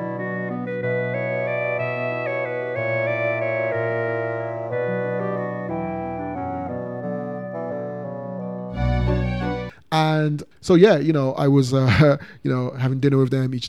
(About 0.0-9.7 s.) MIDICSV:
0, 0, Header, 1, 11, 480
1, 0, Start_track
1, 0, Key_signature, 2, "minor"
1, 0, Tempo, 324324
1, 1215, Time_signature, 3, 2, 24, 8
1, 8901, Tempo, 338792
1, 14117, End_track
2, 0, Start_track
2, 0, Title_t, "Violin section"
2, 0, Program_c, 0, 48
2, 12757, Note_on_c, 0, 78, 61
2, 13195, Note_off_c, 0, 78, 0
2, 13226, Note_on_c, 0, 81, 61
2, 13472, Note_on_c, 0, 79, 61
2, 13474, Note_off_c, 0, 81, 0
2, 13699, Note_on_c, 0, 78, 62
2, 13711, Note_off_c, 0, 79, 0
2, 13937, Note_on_c, 0, 74, 56
2, 13941, Note_off_c, 0, 78, 0
2, 14117, Note_off_c, 0, 74, 0
2, 14117, End_track
3, 0, Start_track
3, 0, Title_t, "Flute"
3, 0, Program_c, 1, 73
3, 0, Note_on_c, 1, 74, 49
3, 785, Note_off_c, 1, 74, 0
3, 1238, Note_on_c, 1, 76, 52
3, 4032, Note_off_c, 1, 76, 0
3, 4090, Note_on_c, 1, 76, 65
3, 6909, Note_off_c, 1, 76, 0
3, 6967, Note_on_c, 1, 74, 51
3, 8431, Note_on_c, 1, 79, 47
3, 8454, Note_off_c, 1, 74, 0
3, 9379, Note_on_c, 1, 78, 39
3, 9400, Note_off_c, 1, 79, 0
3, 9853, Note_on_c, 1, 74, 48
3, 9875, Note_off_c, 1, 78, 0
3, 12527, Note_off_c, 1, 74, 0
3, 14117, End_track
4, 0, Start_track
4, 0, Title_t, "Violin section"
4, 0, Program_c, 2, 48
4, 12778, Note_on_c, 2, 74, 48
4, 13206, Note_off_c, 2, 74, 0
4, 13257, Note_on_c, 2, 73, 51
4, 13723, Note_off_c, 2, 73, 0
4, 13742, Note_on_c, 2, 71, 55
4, 14117, Note_off_c, 2, 71, 0
4, 14117, End_track
5, 0, Start_track
5, 0, Title_t, "Clarinet"
5, 0, Program_c, 3, 71
5, 0, Note_on_c, 3, 64, 69
5, 264, Note_off_c, 3, 64, 0
5, 273, Note_on_c, 3, 66, 63
5, 735, Note_on_c, 3, 59, 66
5, 757, Note_off_c, 3, 66, 0
5, 980, Note_off_c, 3, 59, 0
5, 986, Note_on_c, 3, 71, 67
5, 1209, Note_off_c, 3, 71, 0
5, 1227, Note_on_c, 3, 71, 74
5, 1685, Note_on_c, 3, 73, 75
5, 1707, Note_off_c, 3, 71, 0
5, 2185, Note_on_c, 3, 74, 76
5, 2207, Note_off_c, 3, 73, 0
5, 2642, Note_off_c, 3, 74, 0
5, 2651, Note_on_c, 3, 76, 78
5, 3353, Note_on_c, 3, 73, 76
5, 3375, Note_off_c, 3, 76, 0
5, 3628, Note_on_c, 3, 71, 76
5, 3650, Note_off_c, 3, 73, 0
5, 4078, Note_on_c, 3, 73, 83
5, 4100, Note_off_c, 3, 71, 0
5, 4549, Note_on_c, 3, 74, 79
5, 4571, Note_off_c, 3, 73, 0
5, 5040, Note_off_c, 3, 74, 0
5, 5049, Note_on_c, 3, 73, 74
5, 5502, Note_on_c, 3, 70, 78
5, 5525, Note_off_c, 3, 73, 0
5, 6722, Note_off_c, 3, 70, 0
5, 6964, Note_on_c, 3, 71, 73
5, 7695, Note_on_c, 3, 67, 64
5, 7717, Note_off_c, 3, 71, 0
5, 7950, Note_on_c, 3, 66, 59
5, 7972, Note_off_c, 3, 67, 0
5, 8414, Note_on_c, 3, 64, 67
5, 8436, Note_off_c, 3, 66, 0
5, 9144, Note_on_c, 3, 62, 57
5, 9165, Note_off_c, 3, 64, 0
5, 9384, Note_off_c, 3, 62, 0
5, 9392, Note_on_c, 3, 61, 56
5, 9847, Note_off_c, 3, 61, 0
5, 9854, Note_on_c, 3, 59, 55
5, 12238, Note_off_c, 3, 59, 0
5, 14117, End_track
6, 0, Start_track
6, 0, Title_t, "Harp"
6, 0, Program_c, 4, 46
6, 0, Note_on_c, 4, 47, 49
6, 0, Note_on_c, 4, 59, 32
6, 0, Note_on_c, 4, 62, 40
6, 0, Note_on_c, 4, 66, 38
6, 0, Note_on_c, 4, 71, 44
6, 10, Note_on_c, 4, 54, 38
6, 241, Note_off_c, 4, 62, 0
6, 258, Note_on_c, 4, 62, 40
6, 483, Note_off_c, 4, 66, 0
6, 501, Note_on_c, 4, 66, 41
6, 738, Note_off_c, 4, 71, 0
6, 756, Note_on_c, 4, 71, 44
6, 986, Note_off_c, 4, 66, 0
6, 1004, Note_on_c, 4, 66, 43
6, 1206, Note_off_c, 4, 47, 0
6, 1224, Note_on_c, 4, 47, 52
6, 1227, Note_off_c, 4, 54, 0
6, 1231, Note_off_c, 4, 62, 0
6, 1238, Note_off_c, 4, 59, 0
6, 1240, Note_off_c, 4, 66, 0
6, 1450, Note_on_c, 4, 59, 37
6, 1698, Note_on_c, 4, 64, 47
6, 1938, Note_on_c, 4, 67, 43
6, 2188, Note_on_c, 4, 73, 47
6, 2412, Note_off_c, 4, 67, 0
6, 2430, Note_on_c, 4, 67, 43
6, 2632, Note_off_c, 4, 47, 0
6, 2650, Note_on_c, 4, 47, 54
6, 2872, Note_off_c, 4, 59, 0
6, 2889, Note_on_c, 4, 59, 38
6, 3109, Note_off_c, 4, 64, 0
6, 3127, Note_on_c, 4, 64, 44
6, 3356, Note_off_c, 4, 67, 0
6, 3374, Note_on_c, 4, 67, 43
6, 3611, Note_off_c, 4, 73, 0
6, 3629, Note_on_c, 4, 73, 48
6, 3847, Note_off_c, 4, 67, 0
6, 3865, Note_on_c, 4, 67, 44
6, 4086, Note_on_c, 4, 46, 57
6, 4098, Note_off_c, 4, 47, 0
6, 4099, Note_off_c, 4, 71, 0
6, 4104, Note_off_c, 4, 59, 0
6, 4104, Note_off_c, 4, 67, 0
6, 4327, Note_on_c, 4, 58, 39
6, 4550, Note_off_c, 4, 64, 0
6, 4568, Note_on_c, 4, 64, 44
6, 4816, Note_on_c, 4, 66, 40
6, 5042, Note_off_c, 4, 73, 0
6, 5060, Note_on_c, 4, 73, 49
6, 5295, Note_off_c, 4, 66, 0
6, 5312, Note_on_c, 4, 66, 46
6, 5520, Note_off_c, 4, 46, 0
6, 5538, Note_on_c, 4, 46, 56
6, 5746, Note_off_c, 4, 58, 0
6, 5764, Note_on_c, 4, 58, 38
6, 6005, Note_off_c, 4, 64, 0
6, 6022, Note_on_c, 4, 64, 47
6, 6235, Note_off_c, 4, 66, 0
6, 6253, Note_on_c, 4, 66, 42
6, 6482, Note_off_c, 4, 73, 0
6, 6500, Note_on_c, 4, 73, 46
6, 6725, Note_off_c, 4, 66, 0
6, 6743, Note_on_c, 4, 66, 43
6, 6965, Note_on_c, 4, 47, 51
6, 6982, Note_off_c, 4, 73, 0
6, 6984, Note_off_c, 4, 58, 0
6, 6987, Note_off_c, 4, 46, 0
6, 6991, Note_off_c, 4, 64, 0
6, 7202, Note_on_c, 4, 54, 39
6, 7446, Note_on_c, 4, 62, 41
6, 7693, Note_off_c, 4, 66, 0
6, 7711, Note_on_c, 4, 66, 38
6, 7948, Note_on_c, 4, 71, 42
6, 8174, Note_off_c, 4, 66, 0
6, 8192, Note_on_c, 4, 66, 38
6, 8412, Note_on_c, 4, 40, 47
6, 8437, Note_off_c, 4, 66, 0
6, 8438, Note_off_c, 4, 47, 0
6, 8438, Note_off_c, 4, 62, 0
6, 8440, Note_off_c, 4, 54, 0
6, 8651, Note_on_c, 4, 47, 32
6, 8898, Note_on_c, 4, 59, 40
6, 9146, Note_on_c, 4, 67, 35
6, 9397, Note_on_c, 4, 42, 47
6, 9407, Note_off_c, 4, 40, 0
6, 9409, Note_off_c, 4, 59, 0
6, 9409, Note_off_c, 4, 67, 0
6, 9410, Note_off_c, 4, 71, 0
6, 9411, Note_off_c, 4, 47, 0
6, 9630, Note_on_c, 4, 66, 32
6, 9639, Note_on_c, 4, 70, 35
6, 9859, Note_on_c, 4, 47, 41
6, 9876, Note_off_c, 4, 42, 0
6, 9877, Note_off_c, 4, 70, 0
6, 10091, Note_on_c, 4, 59, 30
6, 10340, Note_on_c, 4, 54, 35
6, 10568, Note_off_c, 4, 66, 0
6, 10585, Note_on_c, 4, 66, 32
6, 10847, Note_on_c, 4, 74, 37
6, 11072, Note_off_c, 4, 66, 0
6, 11089, Note_on_c, 4, 66, 31
6, 11294, Note_off_c, 4, 47, 0
6, 11311, Note_on_c, 4, 47, 38
6, 11540, Note_off_c, 4, 59, 0
6, 11557, Note_on_c, 4, 59, 29
6, 11785, Note_off_c, 4, 54, 0
6, 11802, Note_on_c, 4, 54, 33
6, 12029, Note_off_c, 4, 66, 0
6, 12046, Note_on_c, 4, 66, 31
6, 12278, Note_off_c, 4, 74, 0
6, 12295, Note_on_c, 4, 74, 33
6, 12521, Note_off_c, 4, 66, 0
6, 12538, Note_on_c, 4, 66, 29
6, 12745, Note_off_c, 4, 47, 0
6, 12762, Note_on_c, 4, 47, 47
6, 12978, Note_off_c, 4, 59, 0
6, 12995, Note_on_c, 4, 59, 32
6, 13228, Note_off_c, 4, 54, 0
6, 13245, Note_on_c, 4, 54, 37
6, 13478, Note_off_c, 4, 66, 0
6, 13495, Note_on_c, 4, 66, 34
6, 13708, Note_off_c, 4, 74, 0
6, 13725, Note_on_c, 4, 74, 39
6, 13945, Note_off_c, 4, 66, 0
6, 13962, Note_on_c, 4, 66, 35
6, 14117, Note_off_c, 4, 47, 0
6, 14117, Note_off_c, 4, 54, 0
6, 14117, Note_off_c, 4, 59, 0
6, 14117, Note_off_c, 4, 66, 0
6, 14117, Note_off_c, 4, 74, 0
6, 14117, End_track
7, 0, Start_track
7, 0, Title_t, "Viola section"
7, 0, Program_c, 5, 48
7, 13226, Note_on_c, 5, 66, 39
7, 13228, Note_on_c, 5, 62, 41
7, 13339, Note_off_c, 5, 66, 0
7, 13341, Note_off_c, 5, 62, 0
7, 13714, Note_on_c, 5, 62, 42
7, 13718, Note_on_c, 5, 66, 40
7, 13828, Note_off_c, 5, 62, 0
7, 13831, Note_off_c, 5, 66, 0
7, 14117, End_track
8, 0, Start_track
8, 0, Title_t, "French horn section"
8, 0, Program_c, 6, 60
8, 13221, Note_on_c, 6, 54, 36
8, 13226, Note_on_c, 6, 62, 40
8, 13400, Note_off_c, 6, 54, 0
8, 13403, Note_off_c, 6, 62, 0
8, 13712, Note_on_c, 6, 62, 43
8, 13717, Note_on_c, 6, 54, 39
8, 13878, Note_off_c, 6, 62, 0
8, 13882, Note_off_c, 6, 54, 0
8, 14117, End_track
9, 0, Start_track
9, 0, Title_t, "Bassoon"
9, 0, Program_c, 7, 70
9, 0, Note_on_c, 7, 47, 53
9, 775, Note_off_c, 7, 47, 0
9, 1226, Note_on_c, 7, 47, 58
9, 4080, Note_on_c, 7, 46, 63
9, 4103, Note_off_c, 7, 47, 0
9, 6954, Note_on_c, 7, 47, 60
9, 6977, Note_off_c, 7, 46, 0
9, 8414, Note_off_c, 7, 47, 0
9, 8426, Note_on_c, 7, 52, 49
9, 9379, Note_on_c, 7, 54, 41
9, 9400, Note_off_c, 7, 52, 0
9, 9838, Note_on_c, 7, 47, 42
9, 9859, Note_off_c, 7, 54, 0
9, 10274, Note_off_c, 7, 47, 0
9, 10326, Note_on_c, 7, 50, 51
9, 10851, Note_off_c, 7, 50, 0
9, 11060, Note_on_c, 7, 52, 53
9, 11300, Note_on_c, 7, 50, 51
9, 11322, Note_off_c, 7, 52, 0
9, 11780, Note_on_c, 7, 49, 46
9, 11801, Note_off_c, 7, 50, 0
9, 12270, Note_on_c, 7, 47, 37
9, 12292, Note_off_c, 7, 49, 0
9, 12748, Note_off_c, 7, 47, 0
9, 14117, End_track
10, 0, Start_track
10, 0, Title_t, "Cello section"
10, 0, Program_c, 8, 48
10, 12759, Note_on_c, 8, 47, 53
10, 13147, Note_off_c, 8, 47, 0
10, 14117, End_track
11, 0, Start_track
11, 0, Title_t, "Double bass section"
11, 0, Program_c, 10, 48
11, 12758, Note_on_c, 10, 35, 50
11, 13146, Note_off_c, 10, 35, 0
11, 14117, End_track
0, 0, End_of_file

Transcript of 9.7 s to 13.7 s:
And so yeah, you know, I was uh, you know having dinner with them each